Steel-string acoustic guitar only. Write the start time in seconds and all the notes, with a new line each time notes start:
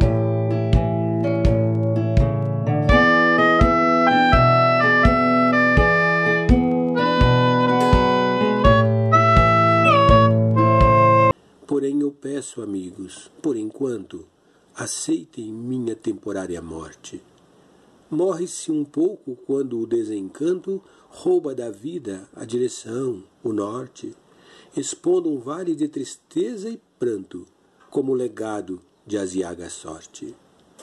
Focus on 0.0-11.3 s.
Already playing: E3 E4
0.01 A2 G4
0.50 E4
0.75 E3
1.24 C#4
1.46 A2
1.96 E4
2.20 C#3
2.66 D3
2.91 E3 B3 G#4
3.38 G#4
3.61 B3
4.11 D4
4.34 B2
4.83 G#4
5.05 B3
5.77 E3 G#4
6.26 G#4
6.49 B3
6.99 D4
7.21 B2
7.69 F#4
7.80 G#4
7.92 F#3
8.41 G#3
8.65 A2 G4
9.15 E4
9.36 E3
9.85 C#4
10.09 A2
10.58 E4
10.83 C#3